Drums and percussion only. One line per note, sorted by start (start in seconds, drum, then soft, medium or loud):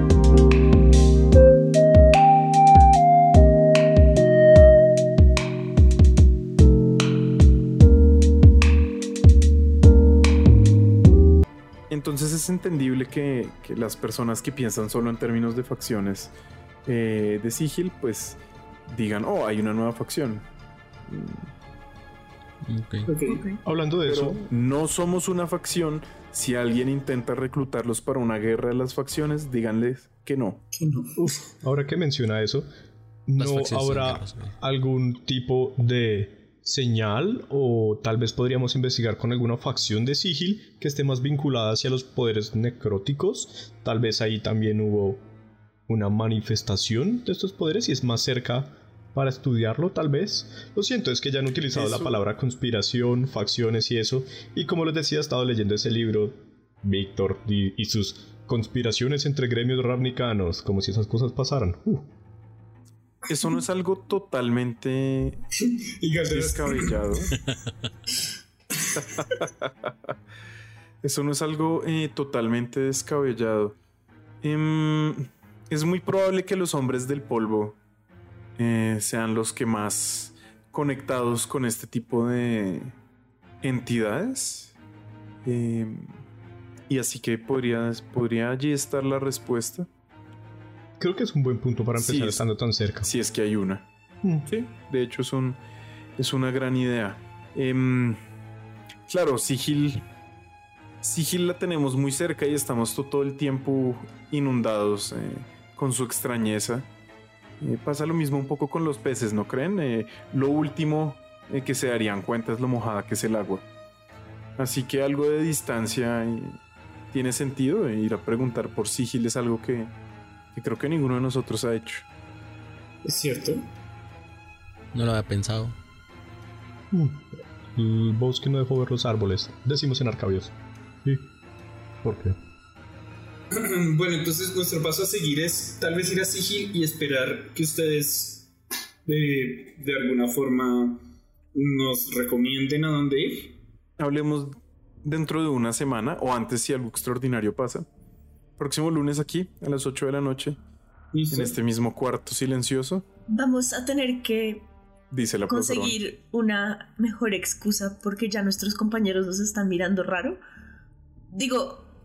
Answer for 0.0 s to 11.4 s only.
0.10 kick loud
0.10 closed hi-hat medium
0.24 closed hi-hat medium
0.38 closed hi-hat soft
0.51 finger snap loud
0.51 closed hi-hat medium
0.73 kick loud
0.93 open hi-hat medium
1.32 kick loud
1.32 closed hi-hat medium
1.74 closed hi-hat medium
1.94 kick medium
2.13 finger snap loud
2.13 closed hi-hat medium
2.54 closed hi-hat medium
2.67 closed hi-hat medium
2.75 kick medium
2.81 closed hi-hat soft
2.93 closed hi-hat medium
3.35 kick medium
3.35 closed hi-hat medium
3.75 finger snap loud
3.75 closed hi-hat medium
3.97 kick medium
4.17 closed hi-hat medium
4.56 kick loud
4.56 closed hi-hat medium
4.98 closed hi-hat medium
5.18 kick medium
5.37 finger snap loud
5.37 closed hi-hat medium
5.77 kick medium
5.77 closed hi-hat medium
5.91 closed hi-hat medium
5.99 kick medium
6.05 closed hi-hat soft
6.17 kick medium
6.17 closed hi-hat medium
6.59 kick medium
6.59 closed hi-hat medium
7.00 finger snap loud
7.00 closed hi-hat medium
7.40 kick medium
7.40 closed hi-hat medium
7.80 kick loud
7.80 closed hi-hat medium
8.22 closed hi-hat medium
8.43 kick medium
8.62 finger snap loud
8.62 closed hi-hat medium
9.02 closed hi-hat medium
9.16 closed hi-hat medium
9.24 kick medium
9.29 closed hi-hat soft
9.42 closed hi-hat medium
9.83 kick medium
9.83 closed hi-hat medium
10.24 finger snap loud
10.24 closed hi-hat medium
10.46 kick medium
10.66 closed hi-hat medium
11.05 kick loud
11.05 closed hi-hat medium